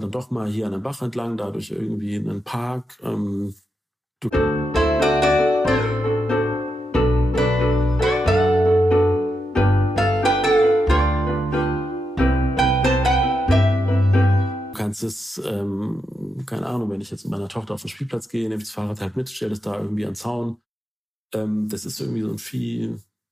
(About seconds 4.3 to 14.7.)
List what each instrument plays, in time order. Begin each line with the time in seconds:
4.32 upright bass D2, ukulele D4 F#4 A4 C5
4.74 upright bass D2, ukulele D4 F#4 A4, resonator guitar played with a steel bar E4 C5
4.99 ukulele D4 F#4 A4 C5, resonator guitar played with a steel bar F#4 D5
5.22 resonator guitar played with a steel bar F#4 D5
5.38 ukulele D4 F#4 A4
5.64 upright bass A1, resonator guitar played with a steel bar C4 A4, ukulele D4 F#4 A4 C5
6.04 ukulele D4 F#4 A4
6.29 ukulele D4 F#4 A4 C5
6.94 upright bass B1, ukulele D4 F#4 A4 B4
7.34 upright bass B1, ukulele D4 F#4 A4, resonator guitar played with a steel bar B4
7.38 resonator guitar played with a steel bar D4
7.60 ukulele D4 F#4 A4 B4
7.99 ukulele D4 F#4 A4, resonator guitar played with a steel bar F#4 D5
8.25 upright bass F#2, ukulele D4 F#4 A4 B4, resonator guitar played with a steel bar A4 F#5
8.65 ukulele D4 F#4 A4
8.90 ukulele D4 F#4 A4 B4
9.55 upright bass G1, ukulele D4 F4 G4 B4
9.96 upright bass G1, ukulele D4 F4 B4, resonator guitar played with a steel bar A4 F5
10.22 ukulele D4 F4 G4 B4, resonator guitar played with a steel bar B4 G5
10.43 resonator guitar played with a steel bar A4 F5
10.62 ukulele D4 F4 B4
10.87 upright bass D2, ukulele D4 F4 G4 B4, resonator guitar played with a steel bar F4 D5
11.27 ukulele D4 F4 B4
11.52 ukulele D4 F4 G4 B4
11.60 resonator guitar played with a steel bar C5
12.17 upright bass C2, ukulele C4 E4 G4 B4
12.57 upright bass C2, ukulele C4 E4 B4, resonator guitar played with a steel bar B4 G5
12.83 ukulele C4 E4 G4 B4, resonator guitar played with a steel bar C5 A5
13.05 resonator guitar played with a steel bar B4 G5
13.21 ukulele C4 E4 B4
13.48 upright bass G2, ukulele C4 E4 G4 B4, resonator guitar played with a steel bar G4
13.52 resonator guitar played with a steel bar E5
13.88 ukulele C4 E4 B4
14.13 ukulele C4 E4 G4 B4